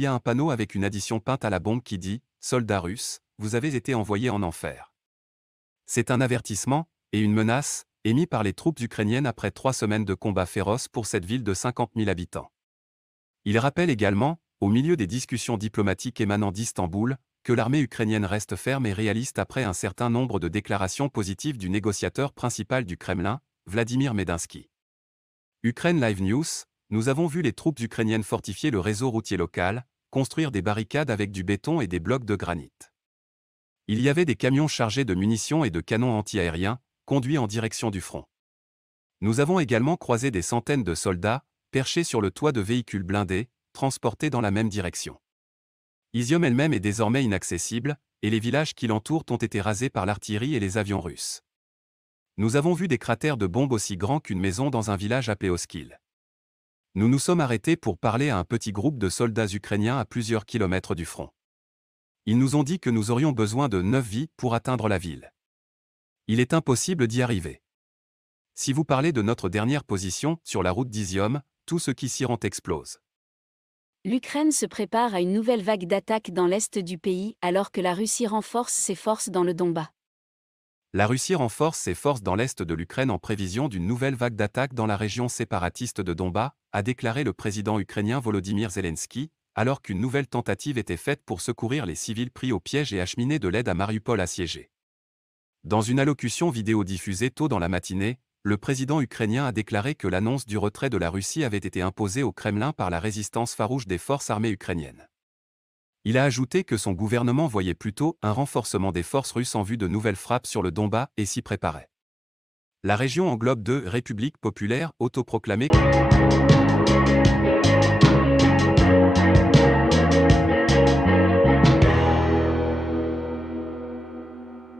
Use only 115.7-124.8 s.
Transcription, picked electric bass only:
X:1
M:4/4
L:1/8
Q:1/4=79
K:E
V:1 name="Picked electric bass" clef=bass
C,, C,, G,,, C,,2 G,,, C,, F,,, | F,, F,, C,, E,,2 C,, F,, C,, | E,,,8 |]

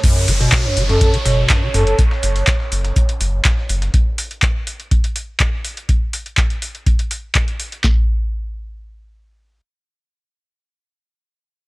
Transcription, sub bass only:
X:1
M:4/4
L:1/8
Q:1/4=123
K:F#m
V:1 name="Sub bass" clef=bass
z F,,, z F,,, z F,,, z F,,, | z F,,, z F,,, z F,,, z F,,, | z8 | z8 |
z8 | z8 |]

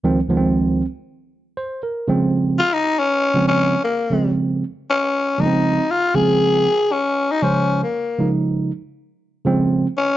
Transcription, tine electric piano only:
X:1
M:4/4
L:1/16
Q:"Swing 16ths" 1/4=118
K:Bbm
V:1 name="Tine electric piano" clef=bass
[D,,E,F,A,C] z [D,,E,F,A,_C=C]4 z6 c2 B2 | [D,F,A,C]4 z6 [D,F,A,C]3 z3 | [D,F,A,C]4 z6 [D,F,A,B,C]3 z3 | [D,F,A,C]4 z6 [D,F,A,c]3 z3 |
[D,F,A,E]4 z6 [D,F,A,C]3 z3 |]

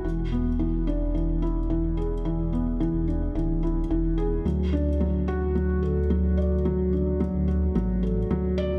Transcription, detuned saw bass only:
X:1
M:4/4
L:1/16
Q:1/4=109
K:Emix
V:1 name="Detuned saw bass" clef=bass
E,,,16- | E,,,4- E,,, E,,,3 D,,,4 E,,,4 | D,,16- | D,,4- D,, D,,3 A,,,4 D,,4 |]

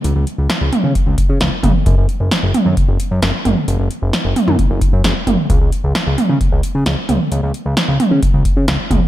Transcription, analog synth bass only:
X:1
M:4/4
L:1/16
Q:1/4=132
K:C#phr
V:1 name="Analog synth bass" clef=bass
C,, C,, z C,, z C,, z C, z C,, z C, C,, z C,, z | F,,, F,,, z F,,, z F,,, z F,, z F,,, z F,, F,,, z F,,, z | F,,, F,,, z F,,, z F,,, z F,, z F,,, z F,, F,,, z F,,, z | C,, C,, z C,, z C,, z C, z C,, z C, C,, z C,, z |
C,, C,, z C,, z C,, z C, z C,, z C, C,, z C,, z |]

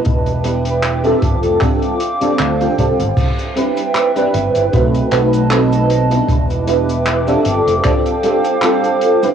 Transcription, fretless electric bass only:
X:1
M:4/4
L:1/16
Q:"Swing 16ths" 1/4=77
K:C
V:1 name="Fretless electric bass" clef=bass
E,,,4- E,,, z G,,, F,,, z4 D,, z C,, G,,, | C,, z4 z G,,, G,,, B,,, z B,,,4- B,,, z | E,,,4- E,,, z G,,, F,,, z8 |]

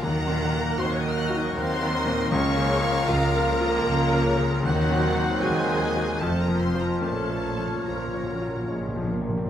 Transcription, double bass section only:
X:1
M:3/4
L:1/8
Q:1/4=76
K:Bbm
V:1 name="Double bass section" clef=bass
E,,2 E,,2 E,,2 | D,,2 D,,2 D,,2 | E,,2 E,,2 F,,,2 | B,,,2 B,,,2 B,,,2 |]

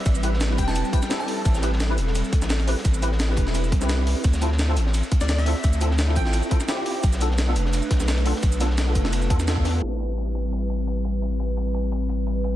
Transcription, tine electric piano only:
X:1
M:4/4
L:1/16
Q:"Swing 16ths" 1/4=172
K:Am
V:1 name="Tine electric piano"
z2 [CEGB] z2 [CEGB]4- [CEGB] [CEGB] z [CEGA]4- | [CEGA]2 [CEGB] z2 [CEGB] z8 [CEGB] z | z2 [CEGB] z2 [CEGB]4- [CEGB] z [CEGB]4- [CEGB] | z2 [CEFA] z2 [CEFA] z8 [CEFA] z |
z2 [CEFA] z2 [CEFA]4- [CEFA] [CEFA] z [CEFG]4 | z2 [B,DFA] z2 [B,DFA] z8 [B,DFA] z | z2 [B,DFA] z2 [B,DFA]4- [B,DFA] [B,DFA] z [B,DFA]4 | [CEGB]16- |
[CEGB]16 |]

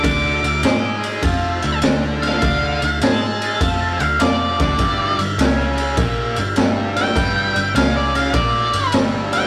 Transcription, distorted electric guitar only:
X:1
M:4/4
L:1/8
Q:"Swing" 1/4=101
K:G
V:1 name="Distorted electric guitar" clef=bass
[D,D] D, [^G,^G]2 [=F,=F] D, [D,D]2 | [D,D] D, [^G,^G]2 [=F,=F] D, [F,F] [D,D] | [G,,G,] G,, [^C,^C]2 [_B,,_B,] G,, [G,,G,]2 | [G,,G,] G,, [^C,^C]2 [_B,,_B,] G,, [G,,G,]2 |]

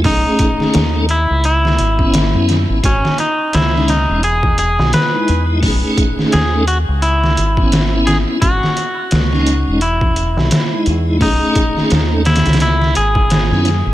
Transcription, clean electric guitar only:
X:1
M:4/4
L:1/16
Q:"Swing 16ths" 1/4=86
K:C#m
V:1 name="Clean electric guitar"
D6 E2 E6 z2 | C2 D2 E2 D2 G2 G2 B3 z | z4 G2 F2 E6 G2 | F8 E6 z2 |
D6 E2 E2 G6 |]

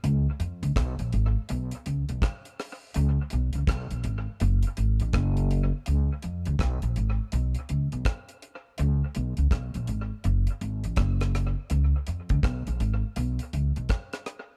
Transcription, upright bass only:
X:1
M:4/4
L:1/16
Q:"Swing 16ths" 1/4=82
K:Dbmix
V:1 name="Upright bass" clef=bass
D,, z F,, D,, C,, B,,, A,,, z C,, z D,, C,, z4 | D,, z C,, D,, C,, B,,, A,,, z G,,, z A,,, =A,,, G,,,3 z | D,, z F,, D,, C,, B,,, A,,, z C,, z D,, C,, z4 | D,, z C,, D,, C,, B,,, A,,, z G,,, z A,,, =A,,, G,,,3 z |
D,, z F,, D,, C,, B,,, A,,, z C,, z D,, C,, z4 |]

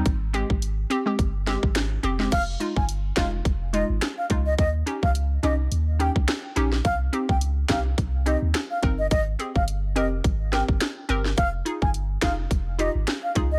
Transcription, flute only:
X:1
M:4/4
L:1/16
Q:"Swing 16ths" 1/4=106
K:Ab
V:1 name="Flute"
z16 | f z2 a z2 f z3 e z2 f z e | e z2 f z2 e z3 g z4 z | f z2 g z2 f z3 e z2 f z e |
e z2 f z2 e z3 g z4 z | f z2 a z2 f z3 e z2 f z e |]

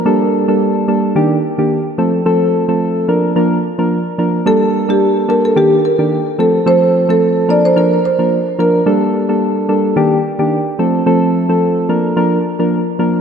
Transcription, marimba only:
X:1
M:4/4
L:1/16
Q:"Swing 16ths" 1/4=109
K:Bb
V:1 name="Marimba"
z16 | z16 | A2 z G z2 B A G z B z3 A z | c2 z A z2 d c B z c z3 B z |
z16 | z16 |]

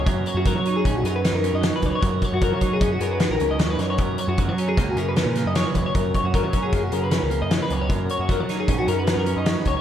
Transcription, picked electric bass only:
X:1
M:5/4
L:1/16
Q:1/4=153
K:D#phr
V:1 name="Picked electric bass" clef=bass
F,,2 z F,,2 F,3 A,,,2 F,,3 F,,2 F,,2 z C,, z | F,,2 z F,,2 F,3 F,,2 F,,3 A,,, C,,2 D,,2 F,,2 | F,,2 z F,,2 F,3 C,,2 F,,3 A,,2 F,,2 z E,, z | F,,2 z F,,2 F,3 F,,2 F,,3 C,,2 F,,2 z C,,2 |
F,,2 z F,,2 F,3 A,,,2 F,,3 F,,2 F,,2 z C,, z |]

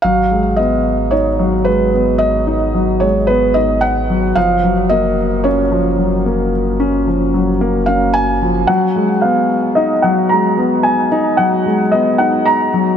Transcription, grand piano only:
X:1
M:4/4
L:1/8
Q:1/4=111
K:G#dor
V:1 name="Grand piano" clef=bass
F, G, B, z D F, G, B, | z D F, G, B, D z F, | E, F, A, z C E, F, A, | z C E, F, A, C z E, |
F, G, B, z D F, G, B, | z D F, G, B, D z F, |]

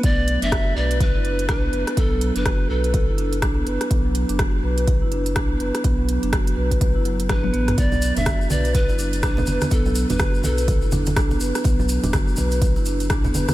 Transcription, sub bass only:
X:1
M:4/4
L:1/16
Q:"Swing 16ths" 1/4=124
K:Bm
V:1 name="Sub bass" clef=bass
B,,,3 F,,,3 B,,,3 F,,,3 B,,,2 F,,, z | B,,,3 F,,,3 B,,,3 F,,,3 B,,,2 F,,, z | B,,,3 F,,,3 B,,,3 F,,,3 B,,,2 F,,, z | B,,,3 F,,,3 B,,,3 F,,,3 A,,,2 A,,,2 |
B,,,3 F,,,3 B,,,3 F,,,3 B,,,2 F,,, z | B,,,3 F,,,3 B,,,3 F,,,3 B,,,2 F,,, z | B,,,3 F,,,3 B,,,3 F,,,3 B,,,2 F,,, z |]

